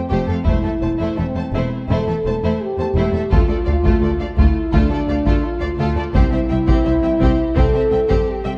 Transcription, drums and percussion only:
0.47 taiko
3.32 taiko
3.86 taiko
4.39 taiko
4.74 taiko
5.27 taiko
6.15 taiko
6.68 taiko
7.22 taiko
7.58 taiko
8.11 taiko

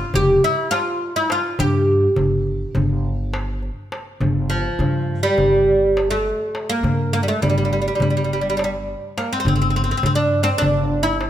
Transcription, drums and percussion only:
0.14 darbuka dum
0.72 darbuka tek
1.30 darbuka tek
1.59 darbuka dum
2.16 darbuka dum
2.47 darbuka ka
2.75 darbuka dum
3.34 darbuka tek
3.62 darbuka ka
3.92 darbuka tek
4.21 darbuka dum
4.50 darbuka ka
4.80 darbuka dum
5.38 darbuka dum
5.97 darbuka tek
6.26 darbuka ka
6.55 darbuka tek
6.84 darbuka dum
7.13 darbuka ka
7.43 darbuka dum
8.00 darbuka dum
8.59 darbuka tek
8.88 darbuka ka
9.18 darbuka tek
9.46 darbuka dum
9.75 darbuka ka
10.03 darbuka dum
10.62 darbuka dum
11.21 darbuka tek

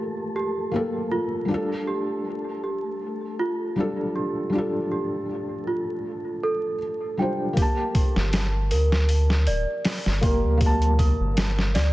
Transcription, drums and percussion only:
7.57 kick, open hi-hat
7.95 kick, open hi-hat
8.16 snare
8.33 snare, open hi-hat
8.71 open hi-hat
8.92 snare
9.09 open hi-hat
9.30 snare
9.47 open hi-hat
9.85 snare, open hi-hat
10.06 snare
10.23 kick, open hi-hat
10.61 kick, open hi-hat
10.82 closed hi-hat
10.99 kick, open hi-hat
11.37 snare, open hi-hat
11.59 snare
11.75 snare, open hi-hat

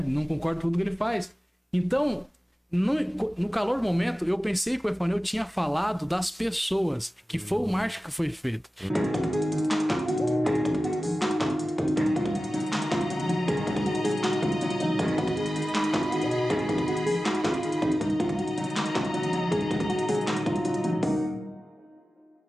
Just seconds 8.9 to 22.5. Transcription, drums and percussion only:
8.95 kick, closed hi-hat
9.04 closed hi-hat
9.14 kick, closed hi-hat
9.24 kick, closed hi-hat
9.33 closed hi-hat
9.42 closed hi-hat
9.52 closed hi-hat
9.58 closed hi-hat
9.65 closed hi-hat
9.71 snare, clap, closed hi-hat
9.80 closed hi-hat
9.90 kick, snare, clap, closed hi-hat
9.99 closed hi-hat
10.08 closed hi-hat
10.18 closed hi-hat
10.27 closed hi-hat
10.46 kick, closed hi-hat
10.55 closed hi-hat
10.65 kick, closed hi-hat
10.75 kick, closed hi-hat
10.84 closed hi-hat
10.93 closed hi-hat
11.03 open hi-hat
11.22 snare, clap, closed hi-hat
11.31 closed hi-hat
11.41 kick, snare, clap, closed hi-hat
11.50 closed hi-hat
11.59 closed hi-hat
11.69 closed hi-hat
11.78 kick, closed hi-hat
11.88 closed hi-hat
11.97 kick, closed hi-hat
12.06 closed hi-hat
12.16 kick, closed hi-hat
12.25 kick, closed hi-hat
12.35 closed hi-hat
12.44 closed hi-hat
12.54 closed hi-hat
12.60 closed hi-hat
12.66 closed hi-hat
12.73 snare, clap, closed hi-hat
12.82 closed hi-hat
12.92 kick, snare, clap, closed hi-hat
13.01 closed hi-hat
13.10 closed hi-hat
13.20 closed hi-hat
13.29 closed hi-hat
13.48 kick, closed hi-hat
13.57 closed hi-hat
13.67 kick, closed hi-hat
13.76 kick, closed hi-hat
13.86 closed hi-hat
13.95 closed hi-hat
14.05 closed hi-hat, open hi-hat
14.11 closed hi-hat
14.17 closed hi-hat
14.24 snare, clap, closed hi-hat
14.33 closed hi-hat
14.43 kick, closed hi-hat
14.52 closed hi-hat
14.61 closed hi-hat
14.70 closed hi-hat
14.80 closed hi-hat
14.99 kick, closed hi-hat
15.08 closed hi-hat
15.18 kick, closed hi-hat
15.27 kick, closed hi-hat
15.37 closed hi-hat
15.46 closed hi-hat
15.56 closed hi-hat
15.62 closed hi-hat
15.68 closed hi-hat
15.75 snare, clap, closed hi-hat
15.84 closed hi-hat
15.93 kick, snare, clap, closed hi-hat
16.03 closed hi-hat
16.12 closed hi-hat
16.21 closed hi-hat
16.31 closed hi-hat
16.50 kick, closed hi-hat
16.59 closed hi-hat
16.69 kick, closed hi-hat
16.78 kick, closed hi-hat
16.88 closed hi-hat
16.97 closed hi-hat
17.07 open hi-hat
17.25 snare, clap, closed hi-hat
17.35 closed hi-hat
17.44 kick, snare, clap, closed hi-hat
17.54 closed hi-hat
17.63 closed hi-hat
17.72 closed hi-hat
17.82 kick, closed hi-hat
17.92 closed hi-hat
18.01 kick, closed hi-hat
18.10 closed hi-hat
18.20 kick, closed hi-hat
18.29 kick, closed hi-hat
18.39 closed hi-hat
18.47 closed hi-hat
18.58 closed hi-hat
18.64 closed hi-hat
18.70 closed hi-hat
18.76 snare, clap, closed hi-hat
18.86 closed hi-hat
18.95 kick, snare, clap, closed hi-hat
19.05 closed hi-hat
19.14 closed hi-hat
19.23 closed hi-hat
19.33 closed hi-hat
19.52 kick, closed hi-hat
19.61 closed hi-hat
19.71 kick, closed hi-hat
19.80 kick, closed hi-hat
19.90 closed hi-hat
19.99 closed hi-hat
20.09 closed hi-hat, open hi-hat
20.15 closed hi-hat
20.21 closed hi-hat
20.27 snare, clap, closed hi-hat
20.36 closed hi-hat
20.46 kick, closed hi-hat
20.56 closed hi-hat
20.65 closed hi-hat
20.74 closed hi-hat
20.84 closed hi-hat
21.03 kick, open hi-hat

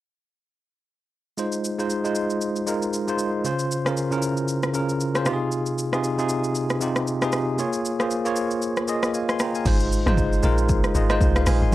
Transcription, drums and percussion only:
1.38 shaker
1.52 shaker
1.65 shaker
1.80 shaker
1.90 shaker
2.05 shaker
2.15 shaker
2.30 shaker
2.41 shaker
2.56 shaker
2.67 shaker
2.82 shaker
2.93 shaker
3.08 shaker
3.19 shaker
3.45 shaker
3.59 shaker
3.72 shaker
3.86 cross-stick, shaker
3.97 shaker
4.12 shaker
4.22 shaker
4.37 shaker
4.48 shaker
4.63 cross-stick, shaker
4.74 shaker
4.89 shaker
5.01 shaker
5.15 cross-stick, shaker
5.26 cross-stick, shaker
5.52 shaker
5.66 shaker
5.79 shaker
5.93 cross-stick, shaker
6.04 shaker
6.19 shaker
6.29 shaker
6.44 shaker
6.55 shaker
6.70 cross-stick, shaker
6.81 shaker
6.96 cross-stick, shaker
7.07 shaker
7.22 cross-stick, shaker
7.33 cross-stick, shaker
7.59 shaker
7.73 shaker
7.85 shaker
8.00 cross-stick, shaker
8.11 shaker
8.26 shaker
8.36 shaker
8.51 shaker
8.62 shaker
8.77 cross-stick, shaker
8.88 shaker
9.03 cross-stick, shaker
9.14 shaker
9.29 cross-stick, shaker
9.39 cross-stick, shaker
9.55 shaker
9.66 kick, crash, shaker
9.80 shaker
9.92 shaker
10.06 cross-stick, mid tom, shaker
10.17 kick, shaker
10.33 shaker
10.43 shaker
10.58 shaker
10.69 kick, shaker
10.84 cross-stick, shaker
10.95 shaker
11.10 cross-stick, shaker
11.21 kick, shaker
11.36 cross-stick, shaker
11.46 cross-stick, open hi-hat, shaker

